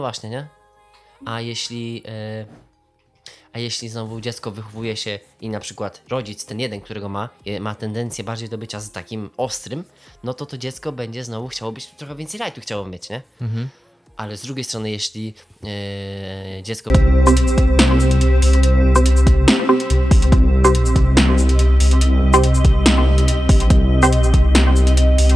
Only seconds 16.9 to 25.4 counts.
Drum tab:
HH |x---x-x-x--xx-ox|x---x-x-x--xx-ox|x---x-x-x--xx-ox|x---x-x-x--xx-ox|
SH |---x-x----x-----|---x-x----------|---x-x----x-----|---x-x----------|
SD |--------o-------|--------o-------|--------o-------|--------o-------|
BD |o-----o---------|------o-------o-|o-----o---------|------o-------o-|

HH |x---x-x-x--xx-ox|
SH |---x-x----x-----|
SD |--------o-------|
BD |o-----o---------|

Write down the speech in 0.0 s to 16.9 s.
właśnie, nie? A jeśli, e, a jeśli znowu dziecko wychowuje się i na przykład rodzic, ten jeden, którego ma, ma tendencję bardziej do bycia z takim ostrym, no to to dziecko będzie znowu chciało być, trochę więcej lajtu chciało mieć, nie? Mhm. Ale z drugiej strony, jeśli e, dziecko